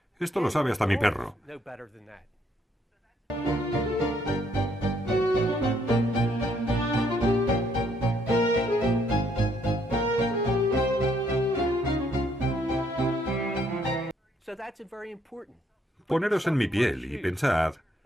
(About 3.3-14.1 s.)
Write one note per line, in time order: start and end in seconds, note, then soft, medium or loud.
3.30 3.45 D4 medium
3.46 3.54 D2 medium
3.46 3.54 D3 medium
3.46 3.86 F4 medium
3.46 3.55 A#4 medium
3.46 3.54 D5 medium
3.46 3.54 F5 medium
3.73 3.81 D2 medium
3.73 3.81 D3 medium
3.73 3.81 A#4 medium
3.73 3.82 D5 medium
3.73 3.81 F5 medium
3.87 4.00 A4 medium
4.00 4.08 D2 medium
4.00 4.08 D3 medium
4.00 4.27 A#4 medium
4.00 4.09 A#4 medium
4.00 4.09 D5 medium
4.00 4.08 F5 medium
4.27 4.35 G1 medium
4.27 4.35 G2 medium
4.27 4.36 A#4 medium
4.27 4.35 D5 medium
4.27 4.35 G5 medium
4.54 4.62 G1 medium
4.54 4.62 G2 medium
4.54 4.63 A#4 medium
4.54 4.63 D5 medium
4.54 4.62 G5 medium
4.81 4.89 G1 medium
4.81 4.90 G2 medium
4.81 4.90 A#4 medium
4.81 4.90 D5 medium
4.81 4.90 G5 medium
5.08 5.16 A1 medium
5.08 5.16 A2 medium
5.08 5.45 F#4 loud
5.08 5.16 C5 medium
5.08 5.16 D5 medium
5.08 5.17 F#5 medium
5.35 5.43 A1 medium
5.35 5.43 A2 medium
5.35 5.43 C5 medium
5.35 5.43 D5 medium
5.35 5.43 F#5 medium
5.49 5.62 D4 medium
5.61 5.70 A1 medium
5.61 5.70 A2 medium
5.61 5.69 C4 medium
5.61 5.70 C5 medium
5.61 5.69 D5 medium
5.61 5.71 F#5 medium
5.88 5.97 A#1 medium
5.88 5.97 A#2 medium
5.88 5.97 A#3 loud
5.88 5.96 A#4 medium
5.88 5.96 D5 medium
5.88 5.97 G5 medium
6.14 6.24 A#1 medium
6.14 6.23 A#2 medium
6.14 6.68 A#3 medium
6.14 6.22 A#4 medium
6.14 6.22 D5 medium
6.14 6.22 G5 medium
6.40 6.50 A#1 medium
6.40 6.50 A#2 medium
6.40 6.49 A#4 medium
6.40 6.48 D5 medium
6.40 6.50 G5 medium
6.68 6.77 A#1 medium
6.68 6.76 A#2 medium
6.68 7.08 D4 loud
6.68 6.76 A#4 medium
6.68 6.76 D5 medium
6.68 6.76 G5 medium
6.93 7.03 A#1 medium
6.93 7.03 A#2 medium
6.93 7.04 A#4 medium
6.93 7.04 D5 medium
6.93 7.01 G5 medium
7.09 7.14 F4 loud
7.21 7.30 A#1 medium
7.21 7.30 A#2 medium
7.21 7.48 G4 medium
7.21 7.29 A#4 medium
7.21 7.29 D5 medium
7.21 7.29 G5 medium
7.48 7.57 A#1 medium
7.48 7.56 A#2 medium
7.48 7.56 A#4 medium
7.48 7.56 C#5 medium
7.48 7.56 G5 medium
7.75 7.83 A#1 medium
7.75 7.83 A#2 medium
7.75 7.83 A#4 medium
7.75 7.84 C#5 medium
7.75 7.83 G5 medium
8.01 8.09 A#1 medium
8.01 8.10 A#2 medium
8.01 8.10 A#4 medium
8.01 8.09 C#5 medium
8.01 8.09 G5 medium
8.27 8.36 A#1 medium
8.27 8.37 A#2 medium
8.27 8.66 A#4 loud
8.27 8.36 C5 medium
8.27 8.35 E5 medium
8.27 8.36 G5 medium
8.54 8.63 A#1 medium
8.54 8.64 A#2 medium
8.54 8.62 C5 medium
8.54 8.62 E5 medium
8.54 8.64 G5 medium
8.70 8.83 G#4 medium
8.81 8.91 A#1 medium
8.81 8.91 A#2 medium
8.81 8.90 G4 medium
8.81 8.89 C5 medium
8.81 8.89 E5 medium
8.81 8.91 G5 medium
9.08 9.18 G#1 medium
9.08 9.18 G#2 medium
9.08 9.17 C5 medium
9.08 9.16 F5 medium
9.08 9.18 G#5 medium
9.35 9.45 G#1 medium
9.35 9.45 G#2 medium
9.35 9.43 C5 medium
9.35 9.44 F5 medium
9.35 9.46 G#5 medium
9.63 9.72 G#1 medium
9.63 9.73 G#2 medium
9.63 9.71 C5 medium
9.63 9.71 F5 medium
9.63 9.74 G#5 medium
9.90 10.00 A#1 medium
9.90 10.00 A#2 medium
9.90 10.30 A#4 loud
9.90 9.98 C#5 medium
9.90 9.99 F5 medium
9.90 10.01 G5 medium
10.18 10.27 A#1 medium
10.18 10.27 A#2 medium
10.18 10.26 C#5 medium
10.18 10.26 F5 medium
10.18 10.29 G5 medium
10.33 10.46 G#4 medium
10.45 10.54 A#1 medium
10.45 10.54 A#2 medium
10.45 10.73 G4 medium
10.45 10.53 C#5 medium
10.45 10.53 F5 medium
10.45 10.55 G5 soft
10.73 10.81 C2 medium
10.73 10.81 C3 medium
10.73 10.81 C5 medium
10.73 11.01 C5 loud
10.73 10.81 E5 medium
10.73 10.84 G5 medium
11.00 11.08 C2 medium
11.00 11.09 C3 medium
11.00 11.55 G4 medium
11.00 11.08 C5 medium
11.00 11.08 E5 medium
11.00 11.10 G5 medium
11.27 11.36 C2 medium
11.27 11.36 C3 medium
11.27 11.36 C5 medium
11.27 11.35 E5 medium
11.27 11.37 G5 medium
11.55 11.64 C#2 medium
11.55 11.64 C#3 medium
11.55 11.84 F4 medium
11.55 11.63 F5 medium
11.55 11.66 F5 medium
11.84 11.92 C#2 medium
11.84 11.92 C#3 medium
11.84 11.99 D#4 medium
11.84 11.93 F5 medium
11.84 11.94 F5 medium
12.00 12.05 C#4 medium
12.12 12.20 C#2 medium
12.12 12.20 C#3 medium
12.12 12.22 F4 medium
12.12 12.21 F5 medium
12.12 12.21 F5 soft
12.40 12.48 C2 medium
12.40 12.49 C3 medium
12.40 13.81 E4 medium
12.40 12.50 C5 soft
12.40 12.49 G5 soft
12.40 12.49 G5 medium
12.69 12.77 C2 medium
12.69 12.78 C3 medium
12.69 12.77 C5 soft
12.69 12.77 G5 medium
12.69 12.77 G5 soft
12.97 13.06 C2 medium
12.97 13.06 C3 medium
12.97 13.05 C5 soft
12.97 13.06 G5 soft
12.97 13.07 G5 soft
13.26 13.34 C2 medium
13.26 13.66 G3 medium
13.26 13.34 C5 soft
13.26 13.34 G5 soft
13.26 13.35 G5 soft
13.55 13.63 C2 medium
13.55 13.63 C5 soft
13.55 13.63 G5 medium
13.55 13.64 G5 medium
13.70 13.84 F3 medium
13.84 13.92 C2 medium
13.84 14.11 E3 medium
13.84 13.92 C5 soft
13.84 13.92 G5 soft
13.84 13.93 G5 soft
13.84 13.94 A#5 medium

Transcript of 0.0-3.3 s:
Esto lo sabe hasta mi perro.